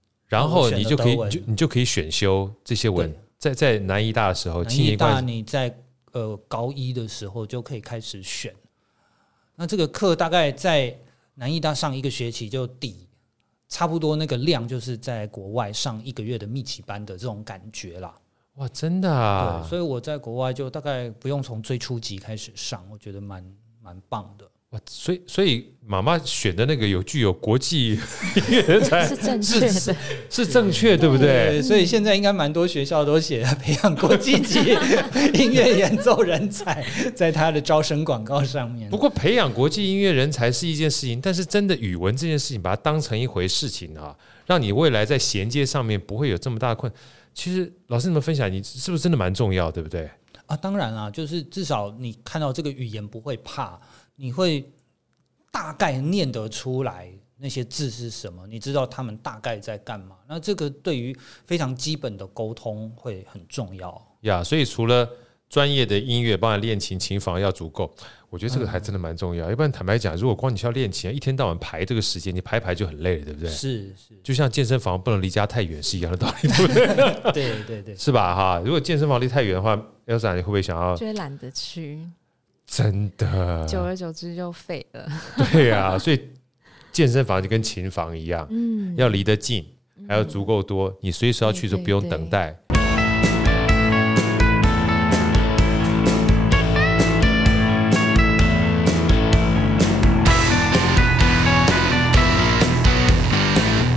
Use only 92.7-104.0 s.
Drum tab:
CC |x---------------|----------------|----------------|----------------|
HH |----o---o---o---|o---o---o---o---|o---o---o---o---|o---o---o---o---|
SD |----o-------o---|----o-----o-o---|----o-------o---|----o-------o---|
BD |o-----o-o-----o-|o-----o-o-----o-|o-----o-o-----o-|o-----o-o-----o-|

CC |x---------------|----------------|
HH |----o---o---o---|o---o---o---o---|
SD |----o-------o---|----oo------o---|
BD |o-----o-o-------|o-----o-o-------|